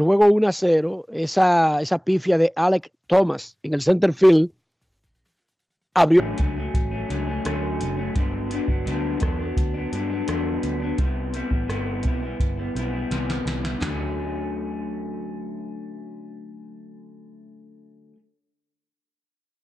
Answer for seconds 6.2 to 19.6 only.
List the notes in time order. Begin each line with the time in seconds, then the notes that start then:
Already playing: A1 D3 F#3 A3 C#4
6.38 C#2 D3 F#3 A3, kick, closed hi-hat
6.43 C#4
6.56 F#3 A3 C#4
6.74 A1, kick, closed hi-hat
6.91 A3 C#4
6.96 F#3
7.09 C#2 D3 F#3 A3 C#4, closed hi-hat
7.27 F#3 A3 C#4
7.44 D2 D3 F#3 A3 C#4, cross-stick, closed hi-hat
7.81 F#1, closed hi-hat
7.97 A3 C#4
8.01 F#3
8.15 G1 G2 D3 F#3 B3 D4, kick, closed hi-hat
8.50 D3 F#3 B3, closed hi-hat
8.54 D4
8.68 G1 F#3 B3 D4, kick
8.85 D2 G2 D3 F#3 B3 D4, closed hi-hat
9.20 E2 D3 F#3 B3, kick, cross-stick, closed hi-hat
9.24 D4
9.39 F#3 B3 D4
9.57 D2, kick, closed hi-hat
9.74 F#3 B3 D4
9.92 G2 D3 F#3 B3 D4, closed hi-hat
10.09 F#3 B3 D4
10.27 E2 G2 D3 F#3 B3 D4, cross-stick, closed hi-hat
10.63 D2, closed hi-hat
10.80 F#3 B3 D4
10.97 C2 C3 G3 B3 E4, kick, closed hi-hat
11.33 C3 G3 B3 E4, closed hi-hat
11.50 A1 B3 E4, kick
11.54 G3
11.68 G1 C3 G3 B3 E4, cross-stick, closed hi-hat
12.03 B1 C3 G3 B3, kick, closed hi-hat
12.08 E4
12.22 G3 B3 E4
12.40 G1, kick, closed hi-hat
12.57 G3 B3 E4
12.75 B1 C3 G3 B3 E4, closed hi-hat
12.93 B3 E4
12.97 G3
13.11 C2 C3 G3 B3 E4, snare, closed hi-hat
13.30 snare
13.46 C2, snare, closed hi-hat
13.63 G3 B3 E4, snare
13.78 D2 D3, clap, floor tom
13.82 F#3 A3, snare
13.90 C#4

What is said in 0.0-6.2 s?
juego 1 a 0, esa, esa pifia de Alec Thomas en el center field abrió